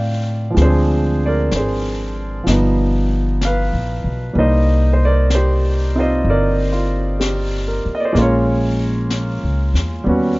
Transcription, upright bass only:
0.00 0.53 A2 medium
0.57 1.48 D2 medium
1.52 2.43 G#1 medium
2.47 3.69 G1 medium
3.73 4.02 A#1 soft
4.04 4.33 B1 medium
4.35 6.21 C2 medium
6.25 7.81 G1 medium
7.85 muted upright bass stroke soft
8.15 9.39 A#1 medium
9.43 9.73 C#2 soft
9.74 10.04 E2 medium
10.06 10.40 D#2 medium

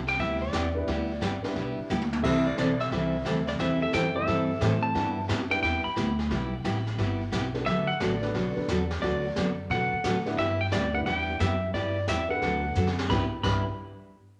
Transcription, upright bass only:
0.00 0.18 C2 medium
0.19 0.52 D2 medium
0.53 0.86 E2 medium
0.87 1.20 D2 medium
1.22 1.42 G1 medium
1.44 muted upright bass stroke soft
1.56 1.76 B1 medium
1.78 muted upright bass stroke soft
1.90 2.23 D2 medium
2.24 2.56 C2 medium
2.57 2.90 B1 medium
2.91 3.24 C2 medium
3.25 3.58 D2 medium
3.59 3.92 E2 medium
3.93 4.26 F#2 medium
4.27 4.60 G2 medium
4.61 4.94 A2 medium
4.95 5.28 G2 medium
5.29 5.62 F#2 loud
5.63 5.83 E2 medium
5.85 muted upright bass stroke soft
5.97 6.30 D2 loud
6.30 6.63 B1 medium
6.64 6.97 A1 medium
6.98 7.31 G1 medium
7.32 7.65 B1 medium
7.66 7.87 D2 medium
7.88 muted upright bass stroke soft
8.00 8.33 A1 medium
8.34 8.55 B1 medium
8.57 muted upright bass stroke soft
8.68 9.01 E2 medium
9.02 9.35 D2 medium
9.36 9.69 F#2 medium
9.70 9.91 B2 medium
9.92 muted upright bass stroke soft
10.04 10.37 A2 medium
10.38 10.71 G2 medium
10.72 11.05 D2 medium
11.06 11.39 E2 medium
11.40 11.73 F#2 medium
11.74 12.07 G2 medium
12.08 12.41 E2 medium
12.42 12.75 D2 medium
12.75 13.08 F#2 medium
13.09 13.22 G1 medium
13.43 13.64 G1 medium

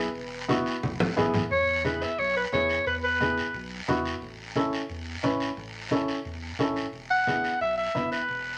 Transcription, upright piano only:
0.48 0.73 B3 medium
0.48 0.73 E4 medium
0.48 0.73 F#4 loud
1.17 1.40 B3 medium
1.17 1.41 E4 medium
1.17 1.41 G#4 loud
1.84 2.08 B3 medium
1.84 2.08 E4 medium
1.84 2.08 G#4 medium
2.53 2.76 B3 medium
2.53 2.77 E4 medium
2.53 2.77 G#4 medium
3.20 3.44 B3 medium
3.20 3.44 E4 medium
3.20 3.44 G#4 medium
3.88 4.12 B3 medium
3.88 4.12 E4 medium
3.88 4.12 F#4 medium
4.56 4.80 C#4 medium
4.56 4.80 E4 medium
4.56 4.80 A4 medium
5.23 5.47 C#4 medium
5.23 5.47 E4 medium
5.23 5.48 B4 medium
5.91 6.15 C#4 medium
5.91 6.15 E4 medium
5.91 6.15 A4 medium
6.59 6.83 C#4 medium
6.59 6.83 E4 medium
6.59 6.83 A4 medium
7.27 7.51 B3 medium
7.27 7.51 E4 medium
7.27 7.51 G#4 medium
7.95 8.18 B3 medium
7.95 8.19 E4 medium
7.95 8.19 B4 medium

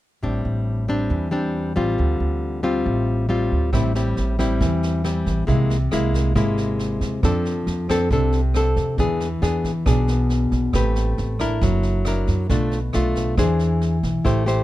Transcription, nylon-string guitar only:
0.23 1.08 A2 soft
0.23 0.85 G3 soft
0.23 0.85 C4 soft
0.23 0.86 D4 medium
0.88 1.29 G3 medium
0.88 1.29 C4 medium
0.88 1.29 D4 medium
1.11 1.96 E3 soft
1.31 1.72 G3 medium
1.31 1.73 C4 medium
1.31 1.73 D4 medium
1.76 2.60 G3 medium
1.76 2.60 C4 medium
1.76 2.61 F4 medium
1.98 2.84 D3 soft
2.63 3.26 G3 medium
2.63 3.26 C4 medium
2.63 3.26 F4 medium
2.84 3.70 A2 soft
3.29 3.70 G3 soft
3.29 3.70 C4 soft
3.29 3.70 F4 soft
3.73 4.59 A2 soft
3.73 3.92 G3 soft
3.73 3.92 C4 soft
3.73 3.92 E4 soft
3.96 4.36 G3 medium
3.96 4.36 C4 medium
3.96 4.36 E4 medium
4.39 5.01 G3 medium
4.39 5.01 C4 medium
4.39 5.02 E4 medium
4.61 5.46 E3 soft
5.05 5.47 G3 medium
5.05 5.47 C4 soft
5.05 5.47 E4 soft
5.47 6.33 C3 soft
5.47 5.76 G#3 soft
5.47 5.76 A#3 soft
5.47 5.76 E4 soft
5.92 6.32 G#3 soft
5.92 6.33 A#3 medium
5.92 6.33 E4 medium
6.36 7.21 C3 medium
6.36 7.20 G#3 soft
6.36 7.20 A#3 soft
6.36 7.20 E4 medium
7.24 8.09 F3 soft
7.24 7.86 C4 soft
7.24 7.86 D4 medium
7.24 7.87 A4 medium
7.90 8.08 C4 medium
7.90 8.08 D4 medium
7.90 8.09 A4 medium
8.12 8.97 C3 soft
8.12 8.40 C4 medium
8.12 8.40 D4 soft
8.12 8.40 A4 medium
8.55 8.97 C4 soft
8.55 8.98 D4 soft
8.55 8.98 A4 medium
8.99 9.85 E3 soft
8.99 9.27 B3 soft
8.99 9.28 D4 medium
8.99 9.28 G#4 medium
9.42 9.71 B3 medium
9.42 9.71 D4 soft
9.42 9.71 G#4 medium
9.86 10.72 B2 soft
9.86 10.71 B3 soft
9.86 10.71 D4 medium
9.86 10.71 G#4 soft
10.74 11.60 A3 soft
10.74 11.37 C4 soft
10.74 11.37 G4 soft
10.74 11.37 B4 soft
11.40 12.03 D4 medium
11.40 12.03 E4 medium
11.40 12.03 A#4 medium
11.63 12.48 F#3 soft
12.07 12.49 D4 soft
12.07 12.49 E4 soft
12.07 12.49 A#4 soft
12.50 13.36 B2 medium
12.50 12.78 A3 soft
12.50 12.79 D4 soft
12.50 12.79 F4 medium
12.94 13.34 A3 medium
12.94 13.35 D4 medium
12.94 13.35 F4 medium
13.38 14.23 E3 soft
13.38 13.97 D4 soft
13.38 13.97 G#4 medium
13.38 13.97 C5 soft
14.25 14.63 A3 medium
14.25 14.44 E4 medium
14.25 14.44 G4 soft
14.25 14.44 C5 medium
14.46 14.63 E4 medium
14.46 14.63 G4 medium
14.46 14.63 C5 medium

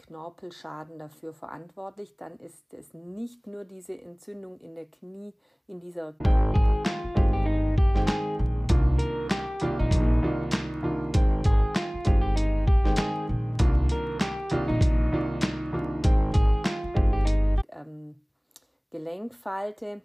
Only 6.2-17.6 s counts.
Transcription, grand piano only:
6.24 6.96 D#3 loud
6.24 6.96 G#3 medium
6.24 6.97 C4 loud
6.24 6.97 G5 loud
7.14 7.73 D#3 medium
7.14 7.73 G#3 medium
7.14 7.73 C4 medium
7.14 7.73 G4 loud
7.95 8.64 D#3 medium
7.95 8.64 G#3 medium
7.95 8.65 C4 medium
7.95 8.65 G5 loud
8.69 9.41 C2 medium
8.69 9.41 D#3 medium
8.69 9.42 A#3 medium
8.69 9.42 D4 medium
8.69 9.42 F4 loud
9.61 10.18 C2 medium
9.61 10.19 D#3 medium
9.61 10.19 A#3 medium
9.61 10.19 F4 loud
9.61 10.19 D5 medium
10.22 10.80 C2 medium
10.22 10.80 D#3 medium
10.22 10.80 A#3 medium
10.22 10.81 F4 loud
10.22 10.80 D5 medium
10.82 11.12 C2 medium
10.82 11.12 D#3 medium
10.82 11.12 A#3 medium
10.82 11.12 D4 medium
10.82 11.13 F4 medium
11.14 11.86 D#3 loud
11.14 11.86 G#3 medium
11.14 11.87 C4 loud
11.14 11.87 G5 loud
12.04 12.63 D#3 medium
12.04 12.63 G#3 medium
12.04 12.63 C4 medium
12.04 12.63 G4 loud
12.84 13.54 D#3 loud
12.84 13.54 G#3 medium
12.84 13.54 C4 medium
12.84 13.55 G5 loud
13.59 14.31 C2 medium
13.59 14.31 D#3 medium
13.59 14.31 A#3 medium
13.59 14.32 D4 medium
13.59 14.32 F4 loud
14.51 15.08 C2 loud
14.51 15.08 D#3 medium
14.51 15.09 A#3 medium
14.51 15.09 F4 loud
14.51 15.09 D5 medium
15.12 15.69 C2 medium
15.12 15.70 D#3 medium
15.12 15.70 A#3 medium
15.12 15.70 F4 loud
15.12 15.70 D5 medium
15.72 16.02 C2 medium
15.72 16.02 D#3 medium
15.72 16.02 A#3 medium
15.72 16.02 D4 medium
15.72 16.02 F4 medium
16.04 16.76 D#3 loud
16.04 16.76 G#3 medium
16.04 16.76 C4 medium
16.04 16.77 G5 loud
16.94 17.52 D#3 medium
16.94 17.53 G#3 medium
16.94 17.53 C4 medium
16.94 17.53 G4 loud

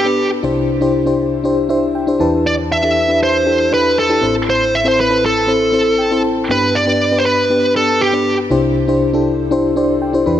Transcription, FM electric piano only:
0.00 0.40 G2 medium
0.00 0.05 B3 medium
0.00 0.05 D4 medium
0.00 0.06 G4 medium
0.00 0.06 B4 medium
0.05 0.31 B3 medium
0.05 0.31 D4 medium
0.05 0.31 G4 medium
0.05 0.31 B4 medium
0.43 2.16 C2 medium
0.43 2.16 C3 medium
0.43 0.68 D4 medium
0.43 0.69 E4 medium
0.43 0.69 G4 medium
0.43 0.69 C5 medium
0.81 0.98 D4 medium
0.81 0.98 E4 medium
0.81 0.98 G4 medium
0.81 0.99 C5 medium
1.06 1.31 D4 medium
1.06 1.32 E4 medium
1.06 1.32 G4 medium
1.06 1.32 C5 medium
1.44 1.61 D4 medium
1.44 1.61 E4 medium
1.44 1.61 G4 medium
1.44 1.62 C5 loud
1.69 1.94 D4 medium
1.69 1.95 E4 medium
1.69 1.95 G4 medium
1.69 1.95 C5 loud
1.69 1.93 E5 medium
1.95 2.19 G5 medium
2.07 2.18 D4 medium
2.07 2.19 E4 medium
2.07 2.19 G4 medium
2.07 2.21 C5 medium
2.20 4.18 E2 medium
2.20 4.18 E3 medium
2.20 2.71 D4 medium
2.20 2.71 E4 medium
2.20 2.71 G4 medium
2.20 2.71 B4 loud
2.20 2.44 A5 medium
2.83 3.00 D4 medium
2.83 3.00 E4 medium
2.83 3.00 G4 medium
2.83 3.01 A4 medium
3.08 3.33 D4 medium
3.08 3.34 E4 medium
3.08 3.34 G4 medium
3.08 3.34 B4 medium
3.46 3.63 D4 medium
3.46 3.63 E4 medium
3.46 3.63 G4 medium
3.46 3.63 A4 medium
3.71 3.97 D4 medium
3.71 3.97 E4 medium
3.71 3.97 G4 medium
3.71 3.97 B4 medium
4.09 4.22 D4 medium
4.09 4.21 E4 medium
4.09 4.22 G4 medium
4.09 4.21 A4 medium
4.21 6.20 A1 medium
4.21 6.20 A2 medium
4.21 4.72 C4 medium
4.21 4.73 E4 medium
4.21 4.73 A4 medium
4.21 4.73 C5 medium
4.84 5.01 C4 medium
4.84 5.02 E4 medium
4.84 5.02 A4 medium
4.84 5.02 C5 medium
5.10 5.35 C4 medium
5.10 5.35 E4 medium
5.10 5.35 A4 medium
5.10 5.36 C5 medium
5.47 5.64 C4 medium
5.47 5.65 E4 medium
5.47 5.65 A4 medium
5.47 5.65 C5 medium
5.72 5.98 C4 medium
5.72 5.98 E4 medium
5.72 5.98 A4 medium
5.72 5.99 C5 medium
5.98 6.22 G5 medium
6.11 6.36 C4 medium
6.11 6.36 E4 medium
6.11 6.36 A4 medium
6.11 6.37 C5 medium
6.24 6.47 A5 medium
6.49 8.47 G2 medium
6.49 6.74 B3 medium
6.49 6.74 D4 medium
6.49 6.74 G4 medium
6.49 6.75 B4 medium
6.86 7.03 B3 medium
6.86 7.03 D4 medium
6.86 7.04 G4 medium
6.86 7.04 B4 medium
7.12 7.37 B3 medium
7.12 7.37 D4 medium
7.12 7.37 G4 medium
7.12 7.37 B4 medium
7.50 7.67 B3 medium
7.50 7.67 D4 medium
7.50 7.67 G4 medium
7.50 7.67 B4 medium
7.75 8.00 B3 medium
7.75 8.00 D4 medium
7.75 8.00 G4 medium
7.75 8.01 B4 medium
8.13 8.38 B3 medium
8.13 8.38 D4 medium
8.13 8.38 G4 medium
8.13 8.38 B4 medium
8.50 10.23 C2 medium
8.50 10.23 C3 medium
8.50 8.75 D4 medium
8.50 8.76 E4 medium
8.50 8.76 G4 medium
8.50 8.76 C5 medium
8.88 9.05 D4 medium
8.88 9.05 E4 medium
8.88 9.05 G4 medium
8.88 9.05 C5 medium
9.13 9.39 D4 medium
9.13 9.39 E4 medium
9.13 9.39 G4 medium
9.13 9.39 A4 medium
9.51 9.68 D4 medium
9.51 9.68 E4 medium
9.51 9.68 G4 medium
9.51 9.69 C5 loud
9.76 10.01 D4 medium
9.76 10.02 E4 medium
9.76 10.02 G4 medium
9.76 10.02 C5 loud
9.76 10.00 D5 medium
10.02 10.25 G5 medium
10.13 10.25 D4 medium
10.13 10.25 E4 medium
10.13 10.26 G4 medium
10.13 10.27 C5 loud
10.26 10.40 E2 medium
10.26 10.40 E3 medium
10.26 10.40 D4 medium
10.26 10.40 E4 medium
10.26 10.40 G4 medium
10.26 10.40 B4 medium
10.26 10.40 B5 medium

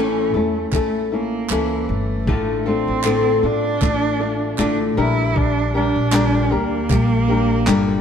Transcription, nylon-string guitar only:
0.00 0.34 A2 medium
0.00 0.34 E3 medium
0.00 0.35 A3 medium
0.00 0.35 C#4 medium
0.00 0.34 E4 medium
0.00 0.33 A4 medium
0.34 0.72 A3 soft
0.34 0.72 C#4 soft
0.34 0.73 E4 soft
0.34 0.73 A4 soft
0.73 1.11 A3 medium
0.73 1.12 C#4 medium
0.73 1.11 E4 medium
0.73 1.11 A4 medium
1.12 1.50 C#4 soft
1.12 1.51 E4 soft
1.12 1.50 A4 soft
1.50 2.27 E3 medium
1.50 2.28 C#4 medium
1.50 2.28 E4 medium
1.50 2.29 A4 medium
2.27 2.66 A2 medium
2.27 2.66 D3 medium
2.27 2.66 A3 medium
2.27 2.66 D4 medium
2.27 2.66 F4 medium
2.27 2.65 A4 medium
2.66 3.04 A3 soft
2.66 3.04 D4 soft
2.66 3.04 F4 soft
2.66 3.04 A4 medium
3.04 3.43 A2 medium
3.04 3.43 D3 medium
3.04 3.43 A3 medium
3.04 3.44 D4 medium
3.04 3.43 F4 medium
3.04 3.42 A4 medium
3.43 3.80 A3 soft
3.43 3.81 D4 soft
3.43 3.82 F4 soft
3.43 3.82 A4 medium
3.81 4.20 A3 medium
3.81 4.20 D4 medium
3.81 4.19 F4 medium
3.81 4.18 A4 medium
4.20 4.57 A3 soft
4.20 4.58 D4 soft
4.20 4.58 F4 soft
4.20 4.58 A4 soft
4.58 4.97 A2 medium
4.58 4.97 D3 medium
4.58 4.97 A3 medium
4.58 4.97 D4 medium
4.58 4.97 F4 medium
4.58 4.97 A4 medium
4.97 5.75 A#2 medium
4.97 5.75 D3 medium
4.97 5.76 G3 medium
4.97 5.74 D4 medium
4.97 5.75 G4 medium
4.97 5.73 A#4 medium
5.74 6.12 G3 soft
5.74 6.12 D4 soft
5.74 6.12 G4 medium
5.74 6.12 A#4 medium
6.12 6.51 A#2 medium
6.12 6.51 D3 medium
6.12 6.52 G3 medium
6.12 6.51 D4 medium
6.12 6.50 G4 medium
6.12 6.50 A#4 medium
6.51 6.88 G3 soft
6.51 6.89 D4 soft
6.51 6.90 G4 medium
6.51 6.90 A#4 medium
6.89 7.28 G3 medium
6.89 7.29 D4 medium
6.89 7.28 G4 medium
6.89 7.27 A#4 medium
7.28 7.66 G3 soft
7.28 7.66 D4 soft
7.28 7.67 G4 soft
7.28 7.67 A#4 medium
7.66 8.00 A#2 medium
7.66 8.00 D3 medium
7.66 8.00 G3 medium
7.66 8.00 D4 medium
7.66 8.00 G4 medium
7.66 8.00 A#4 medium

